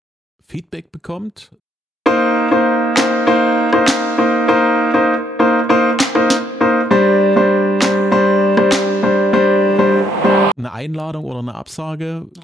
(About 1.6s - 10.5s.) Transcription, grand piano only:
2.06 A#3 D#4 C5
2.51 A#3 D#4 C5
2.97 A#3 D#4 C5
3.27 A#3 D#4 C5
3.73 A#3 D#4 C5
4.18 A#3 D#4 C5
4.48 A#3 D#4 C5
4.94 A#3 D#4 C5
5.39 A#3 D#4 C5
5.69 A#3 D#4 C5
6.15 A#3 D#4 C5
6.60 A#3 D#4 C5
6.91 G3 D4 C5
7.36 G3 D4 C5
7.81 G3 D4 C5
8.12 G3 D4 C5
8.57 G3 D4 C5
9.03 G3 D4 C5
9.33 G3 D4 C5
9.78 G3 D4 C5
10.24 G3 D4 C5

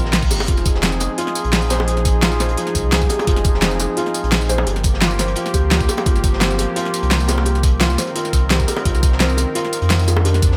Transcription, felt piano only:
Already playing: C4 F4 G4 C5
0.31 G4
0.48 F4
0.83 C4
1.18 F4
1.70 C5
1.88 G#4
2.23 F4
2.40 C5
2.57 F4
2.92 G#4
3.10 G4
3.28 F4
3.62 C4
3.97 F4
4.49 C5
4.67 G4
5.01 F4
5.19 C5
5.37 F4
5.54 G4
5.71 F4
5.89 G4
6.06 F4
6.41 C4
6.76 F4
7.28 F4
7.46 G4
7.81 F4
7.98 C5
8.16 F4
8.51 G4
8.68 G4
8.85 F4
9.20 C4
9.55 F4
10.07 F4
10.25 G4

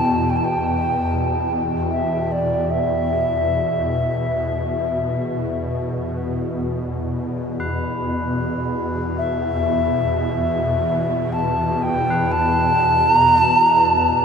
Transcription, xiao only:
Already playing: A5
0.30 G5
0.36 A5
0.44 G5
1.90 E5
2.32 D5
2.70 E5
9.18 E5
11.32 A5
11.82 G5
12.32 A5
13.14 A#5
13.37 A5
13.61 A#5
13.83 A5

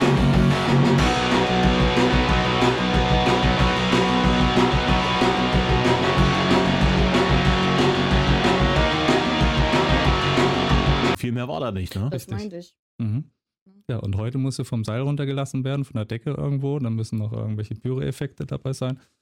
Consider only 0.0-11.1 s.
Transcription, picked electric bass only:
0.00 C#2
0.18 F#2
0.33 F#2
0.50 F#1
0.68 F#1
0.83 F#1
0.99 B1
1.16 B1
1.33 B1
1.49 B1
1.64 B1
1.96 B1
2.12 B1
2.29 B1
2.45 B1
2.61 B1
2.79 B1
2.94 B1
3.10 B1
3.27 B1
3.43 B1
3.59 B1
3.76 B1
3.91 B1
4.08 B1
4.24 B1
4.55 B1
4.72 B1
4.88 B1
5.04 B1
5.21 B1
5.37 B1
5.53 B1
5.69 B1
5.85 F1
6.02 F#1
6.17 F#1
6.33 F#1
6.49 F#1
6.65 F#1
6.82 F#1
7.14 F#1
7.29 F#1
7.46 F#1
7.60 F#1
7.78 F#1
7.95 F#1
8.11 F#1
8.28 F#1
8.44 F#1
8.60 F#1
8.76 D#2
8.92 D#2
9.08 D#2
9.26 D#2
9.40 D#2
9.74 D#2
9.89 F2
10.05 F#1
10.22 F#1
10.37 F#1
10.53 F#1
10.70 F#1
10.87 F#1
11.01 F#1

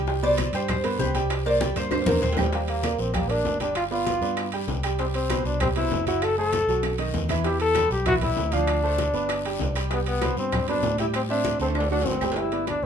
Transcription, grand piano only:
0.07 G3 G4 G5
0.23 B2 B4 C5
0.54 G3 G4 G5
0.84 B3 B4 C5
0.99 B3 B4 C5
1.15 G3 G4 G5
1.46 A#3 A#4 C5
1.61 G3 G4 G5
1.77 A#3 A#4 C5
2.08 A#3 A#4 C5
2.38 G3 G4 G5
2.54 G3 G4 G5
2.84 A#3 A#4 D5
3.14 G3 G4 G5
3.30 A#3 A#4 D5
3.61 G3 G4 G5
3.91 B3 B4 D5
4.22 B3 B4 D5
4.53 G3 G4 G5
4.84 G3 G4 G5
5.00 G3 G4 G5
5.30 B2 B4 C5
5.61 G3 G4 G5
5.76 B2 B4 C5
6.07 F#3 F#4 F#5
6.38 A3 A4 C5
6.69 F#3 F#4 A4
6.99 D#3 D#4 D#5
7.30 E3 E4 E5
7.45 E3 E4 E5
7.76 G3 G4 B4
8.06 E3 E4 E5
8.22 G3 G4 B4
8.53 F3 F4 F5
8.83 A3 A4 C5
9.14 B3 B4 D5
9.45 G3 G4 G5
9.76 G3 G4 G5
9.91 G3 G4 G5
10.22 B2 B4 C5
10.53 G3 G4 G5
10.68 B2 B4 C5
10.99 G3 G4 G5
11.30 C4 C5 E5
11.61 A3 A4 C5
11.91 F#3 F#4 F#5
12.22 G3 G4 G5
12.37 G3 G4 G5
12.52 B3 B4 D5

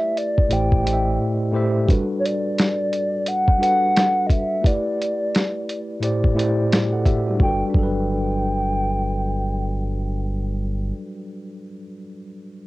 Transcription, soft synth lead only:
Already playing: E5
0.18 D5
0.53 G5
2.19 C#5
2.26 D5
3.28 F#5
3.63 F#5
4.27 D#5
4.32 E5
4.67 D5
7.42 G5
7.77 G5

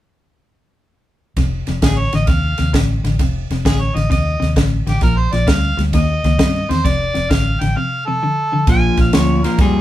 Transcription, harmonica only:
1.84 G#4
1.99 C#5
2.15 D#5
2.28 F5
3.66 G#4
3.82 C#5
3.95 D#5
4.12 D#5
4.89 G4
5.03 A#4
5.18 C5
5.33 D5
5.49 F5
5.95 D#5
6.71 C5
6.86 D5
7.31 F5
7.61 G5
7.77 F5
8.06 A4
8.70 G#5
9.01 F5
9.13 C#5
9.45 A#4
9.61 G#4

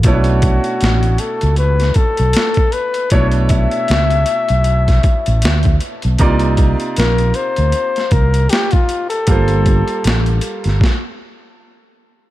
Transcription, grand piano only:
0.05 B2 A3 C#4 E4 C#5
0.13 D4
3.12 B2 A3 D4 E4 C#5
6.19 C3 A#3 D#4 F4 D5
9.27 G3 A#3 F4 A4 C5

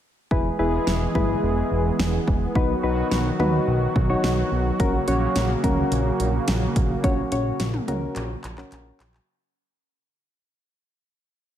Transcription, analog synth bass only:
0.31 E1
0.59 E1
0.87 E1
1.15 G#1
1.43 E1
1.71 E1
1.99 E1
2.28 E1
2.56 B1
2.83 B1
3.11 B1
3.39 D#2
3.67 B1
3.96 B1
4.24 B1
4.52 B1
4.80 A#1
5.08 A#1
5.36 A#1
5.64 C#2
5.92 A#1
6.20 A#1
6.48 A#1
6.76 A#1
7.04 A#1
7.32 A#1
7.60 A#1
7.88 C#2
8.16 A#1
8.44 A#1
8.72 A#1
9.00 A#1

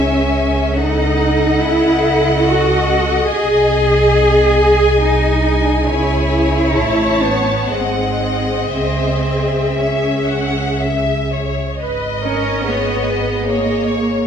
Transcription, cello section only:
Already playing: C#4
0.78 D#4
1.63 E4
2.46 F#4
3.31 G#4
5.04 D#4
5.90 E4
7.24 B3
7.71 C4
8.73 C4
9.78 C#4
12.24 C#4
12.67 B3
13.48 A#3

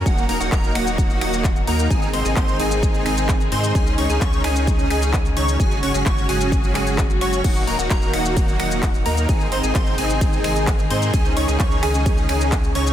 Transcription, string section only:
0.06 A#2 D#3 F#3 D#4 F#4
1.91 C3 G#3 G#4
3.75 C#3
5.60 G#2 F#3 C#4 F#4
7.44 A#2 D#3 D#4
9.29 C3 D#3 G#3 G#4
11.14 C#3 G#3

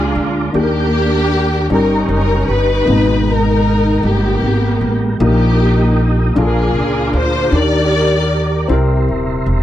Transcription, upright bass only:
Already playing: C#2
0.15 D2
0.54 D#2
1.70 G1
2.09 F#1
2.48 G1
2.87 G#1
4.03 G1
4.42 G#1
4.81 A1
5.20 A#1
6.36 A#1
6.75 C#2
7.13 D2
7.52 D#2
8.69 C2
9.08 D#1
9.46 E1

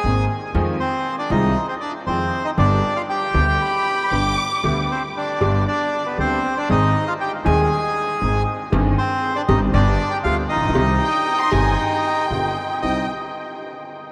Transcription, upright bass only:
0.04 G#1
0.54 F2
1.30 C2
2.07 F2
2.58 G1
3.34 D2
4.11 G1
4.64 D2
5.41 G1
6.18 D2
6.70 G#1
7.46 D#2
8.22 G#1
8.73 G1
9.49 G1
9.74 G1
10.24 D2
10.56 A1
10.63 A#1
10.69 B1
10.75 C2
11.52 G1
12.30 G1
12.83 C2

